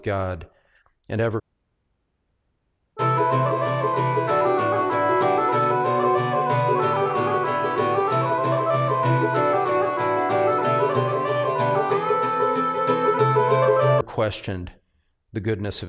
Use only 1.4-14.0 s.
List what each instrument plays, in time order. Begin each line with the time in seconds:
2.98 bouzouki C3 E3 A3 E4, bagpipes A4
3.17 bouzouki E3 A3 E4, bagpipes B4
3.31 bouzouki C3 E3 A3 E4, bagpipes C5
3.46 bagpipes C5 D5
3.51 bouzouki E3 A3 E4
3.62 bouzouki C3, bagpipes D5
3.66 bouzouki E3 A3 E4
3.81 bouzouki A3 E4, bagpipes C5
3.85 bouzouki E3
3.94 bouzouki C3 E3 A3, bagpipes B4
3.98 bouzouki E4
4.14 bouzouki E3 A3 E4
4.27 bouzouki A2 E3 D4 F#4, bagpipes A4
4.41 bagpipes B4
4.45 bouzouki E3 D4 F#4, bagpipes G4
4.57 bouzouki A2 E3 D4 F#4, bagpipes F#4
4.72 bagpipes F#4 G#4
4.77 bouzouki E3 D4 F#4
4.90 bouzouki A2 E3 D4 F#4, bagpipes E4
5.09 bouzouki E3 D4 F#4
5.21 bouzouki A2 E3 D4 F#4, bagpipes G4
5.38 bouzouki E3 D4 F#4, bagpipes A4
5.48 bouzouki B2, bagpipes A4 B4
5.53 bouzouki D3 B3 F#4
5.70 bouzouki D3 B3 F#4, bagpipes B4
5.84 bouzouki B2 D3 B3 F#4, bagpipes C5
5.99 bouzouki F#4, bagpipes C5 D5
6.04 bouzouki D3 B3
6.15 bouzouki B2 D3, bagpipes D5
6.19 bouzouki B3 F#4
6.33 bouzouki B3 F#4, bagpipes C5
6.38 bouzouki D3
6.47 bouzouki B2 D3 B3, bagpipes B4
6.52 bouzouki F#4
6.68 bouzouki D3 B3 F#4
6.75 bagpipes A4 C#5
6.82 bouzouki A2 D3 B3 G4
6.93 bagpipes G4 B4
7.02 bouzouki D3 B3 G4
7.06 bagpipes G4 A4
7.12 bouzouki A2 D3, bagpipes F#4
7.17 bouzouki B3 G4
7.27 bagpipes G#4
7.31 bouzouki B3 G4, bagpipes F#4
7.36 bouzouki D3
7.44 bouzouki A2 D3 B3 G4, bagpipes E4
7.64 bouzouki D3 B3 G4
7.76 bouzouki A2 D3 B3 G4, bagpipes F#4
7.95 bouzouki B3 G4, bagpipes G4
8.00 bouzouki D3
8.08 bouzouki C3 E3, bagpipes A4
8.12 bouzouki A3 E4
8.22 bagpipes B4 C#5
8.30 bouzouki E3 A3 E4
8.38 bagpipes C5
8.44 bouzouki C3 E3 A3 E4
8.52 bagpipes D5
8.56 bouzouki E4, bagpipes C5
8.60 bouzouki E3 A3
8.66 bagpipes D5 E5
8.72 bouzouki C3 E3 A3 E4
8.88 bouzouki A3 E4, bagpipes C5
8.92 bouzouki E3
9.03 bouzouki C3 E3 A3 E4, bagpipes B4
9.22 bouzouki E3 A3 E4
9.34 bouzouki A2 E3 D4 F#4, bagpipes A4
9.53 bouzouki E3 D4 F#4, bagpipes G4
9.65 bouzouki A2 E3 D4 F#4, bagpipes F#4
9.82 bouzouki F#4, bagpipes F#4 G#4
9.86 bouzouki E3 D4
9.97 bouzouki A2 E3 D4 F#4, bagpipes E4
10.16 bouzouki E3 D4 F#4
10.30 bouzouki A2 E3 D4 F#4, bagpipes G4
10.48 bouzouki D4 F#4, bagpipes A4
10.52 bouzouki E3
10.58 bagpipes A4 B4
10.63 bouzouki B2 D3 A3 G4
10.79 bouzouki A3 G4, bagpipes B4
10.84 bouzouki D3
10.90 bagpipes C5 D5
10.95 bouzouki B2 D3 A3 G4
11.08 bagpipes D5
11.12 bouzouki D3 A3 G4, bagpipes C5
11.25 bouzouki B2 D3 A3, bagpipes D5
11.29 bouzouki G4
11.44 bouzouki D3 A3 G4, bagpipes C5
11.56 bouzouki B2 D3, bagpipes B4
11.60 bouzouki A3 G4
11.75 bouzouki D3 A3 G4, bagpipes G4
11.90 bouzouki E3 C4 A4 B4, bagpipes A4
12.09 bouzouki C4 A4 B4
12.22 bouzouki E3 C4 A4 B4
12.40 bouzouki C4 A4 B4
12.55 bouzouki E3 C4 A4 B4
12.74 bouzouki C4 A4 B4
12.87 bouzouki E3 C4 A4 B4
13.05 bouzouki C4 A4 B4
13.14 bagpipes A4 B4, flute A4
13.19 bouzouki C3 A3 E4 A4
13.35 bouzouki E4 A4, flute B4, bagpipes B4
13.40 bouzouki A3
13.49 bouzouki C3 A3 E4 A4, bagpipes C5, flute C5
13.62 bagpipes C5 D5
13.68 bouzouki A3 E4 A4
13.76 bagpipes D5 E5
13.81 bouzouki C3 A3 E4 A4, flute D5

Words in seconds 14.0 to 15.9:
questioned the goodness of